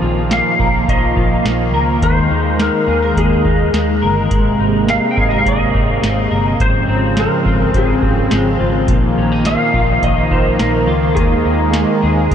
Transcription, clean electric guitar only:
Already playing: A#2
0.02 F4
0.29 A#3
0.59 A#4
0.88 D#3
1.17 F4
1.45 A#3
1.74 A#4
2.02 D#3
2.31 D#4
2.59 G#3
2.87 G#4
3.02 A#4
3.17 G#3
3.45 D#4
3.74 G#3
4.02 A#4
4.31 G#3
4.60 D#4
4.88 C4
5.16 G#4
5.30 A#4
5.45 C4
5.74 D#4
6.03 C4
6.31 A#4
6.60 G#2
6.88 C4
7.17 G#3
7.46 F4
7.74 F3
8.02 C4
8.31 G#3
8.60 F4
8.89 A#2
9.18 C#4
9.32 D#4
9.45 A#3
9.74 F4
10.02 D#3
10.31 D#4
10.59 A#3
10.87 F4
11.16 D#3
11.45 D#4
11.74 A#3
12.03 G#4
12.31 A#3

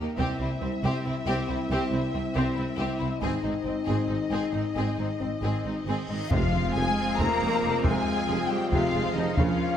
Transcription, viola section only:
0.18 C4
0.39 C4
0.61 C4
0.84 C4
1.06 C4
1.27 C4
1.50 C4
1.71 C4
1.92 C4
2.14 C4
2.36 C4
2.57 C4
2.79 C4
3.01 C4
3.22 C4
3.45 C4
3.67 C4
3.89 C4
4.09 C4
4.32 C4
4.54 C4
4.77 C4
4.99 C4
5.20 C4
5.43 C4
5.66 C4
5.89 C4
6.10 C4
6.31 C3 C4
6.76 F3
7.19 C3
7.42 G#3
7.63 F3
7.84 C3
8.28 F3
8.72 C3
8.94 G#3
9.18 F3
9.38 C#3 C#4

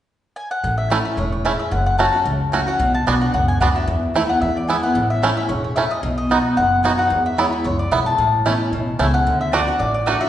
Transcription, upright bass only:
0.64 A1
1.17 E1
1.72 F#1
2.26 C#2
2.80 B1
3.07 B1
3.34 C#2
3.60 D2
3.88 E2
4.41 E2
4.96 A1
5.49 E1
6.03 B1
6.57 F#1
7.11 E2
7.65 C#2
7.92 B1
8.18 A1
8.72 B1
8.99 C#2
9.26 D2
9.79 A1

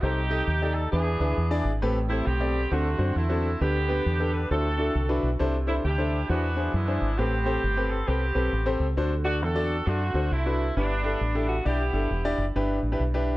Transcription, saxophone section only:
0.02 D#4 G4
0.74 A4
0.92 B3 D4 G#4
2.09 E4
2.26 B3 C4 G4
2.72 A3 C4 F#4
3.16 A3 C4 E4
3.62 B3 D4 G4
4.34 B4
4.52 C4 F#4 A4
5.67 E4
5.85 D4 E4 G4
6.30 B3 D4 F#4
6.74 G#3 B3 E4
7.18 B3 C4 G4
7.90 A4
8.08 B3 C4 G4
9.25 F#4
9.42 C4 F#4 A4
9.87 A3 C4 F#4
10.32 A3 C4 E4
10.77 B3 D4
11.49 F#4
11.66 B3 E4 G4

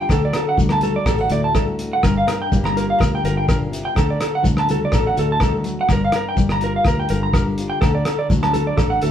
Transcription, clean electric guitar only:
0.00 G5
0.12 A4
0.25 D5
0.36 A4
0.49 F#5
0.72 A5
0.83 A4
0.96 D5
1.08 A4
1.21 F#5
1.32 D5
1.44 A5
1.55 A4
1.93 F#5
2.04 A#4
2.17 F5
2.27 A#4
2.42 G5
2.66 A#5
2.77 A#4
2.90 F5
3.00 A#4
3.15 G5
3.25 A#4
3.37 G5
3.49 A#4
3.85 G5
3.98 A4
4.10 D5
4.22 A4
4.35 F#5
4.59 A5
4.71 A4
4.85 D5
4.95 A4
5.07 F#5
5.19 A4
5.32 A5
5.44 A4
5.81 F#5
5.93 A#4
6.05 F5
6.16 A#4
6.29 G5
6.52 A#5
6.64 A#4
6.76 F5
6.88 A#4
7.00 G5
7.10 A#4
7.23 A#5
7.34 A#4
7.70 G5
7.81 A4
7.95 D5
8.07 A4
8.19 D5
8.43 A5
8.53 A4
8.67 D5
8.77 A4
8.90 F#5
9.03 A4

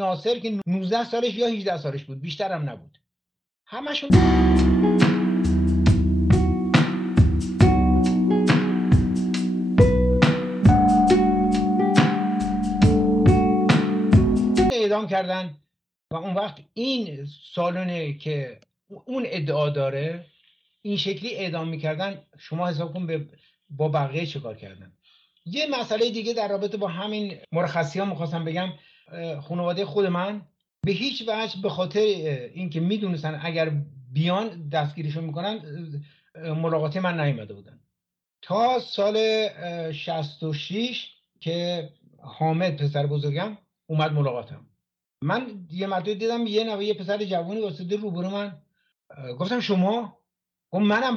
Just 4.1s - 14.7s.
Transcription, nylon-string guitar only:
4.14 F#4
4.83 G#4
6.32 F#4
7.62 F#4
8.30 G#4
9.79 B4
11.10 F#4
11.79 G4
13.28 F#4
14.58 F#4

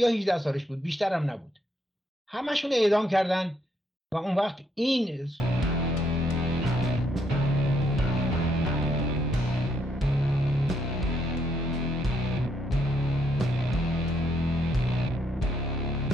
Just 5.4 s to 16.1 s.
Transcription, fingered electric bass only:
Already playing: B0
5.62 E1
6.63 B0
6.97 B0
7.31 C#1
7.98 B0
8.32 E1
8.65 D1
9.34 B0
9.66 B0
10.01 C#1
10.68 B0
11.02 E1
12.04 B0
12.36 B0
12.72 C#1
13.38 B0
13.73 E1
14.74 B0
15.07 B0
15.42 C#1
16.09 B0

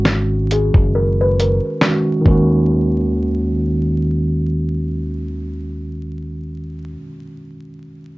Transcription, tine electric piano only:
Already playing: D#3 G#3 C#4 F#4
1.81 D#3 G#3 C#4 F#4
2.21 D#3 G#3
2.27 C#4 F#4

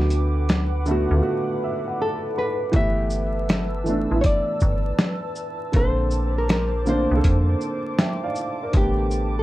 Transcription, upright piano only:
Already playing: D3 A3 B3 F#4
0.86 D3 A3 B3
0.91 F#4
1.11 D3 A3 B3
1.16 F4
1.23 F#4
1.64 E5
1.88 F#5
2.02 A5
2.38 B5
2.72 E3 A3 B3
2.77 G4
3.84 E3 A3 B3
3.89 D4
4.11 E3 A3 B3
4.16 E4
5.72 D3 A#3 C4
5.77 A4
6.85 D3 A#3 C4
6.90 D4
7.12 D3 A#3 C4
7.17 A4
7.99 E5 G5
8.24 D5 F5
8.63 A#4 D5
8.73 D3 A3 B3
8.78 G4

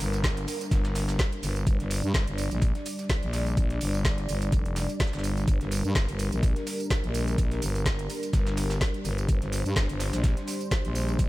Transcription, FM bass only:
0.00 G1
0.71 G1
1.43 G1
1.67 G1
1.80 G1
2.04 G2
2.14 G1
2.27 G1
2.51 A#1
3.23 A#1
3.57 A#1
3.81 G1
4.29 G1
4.52 F1
5.13 G1
5.48 G1
5.61 G1
5.85 G2
5.95 G1
6.09 G1
6.32 A#1
7.04 A#1
7.38 A#1
7.62 G1
8.33 G1
9.05 G1
9.29 G1
9.42 G1
9.66 G2
9.76 G1
9.89 G1
10.13 A#1
10.85 A#1
11.19 A#1

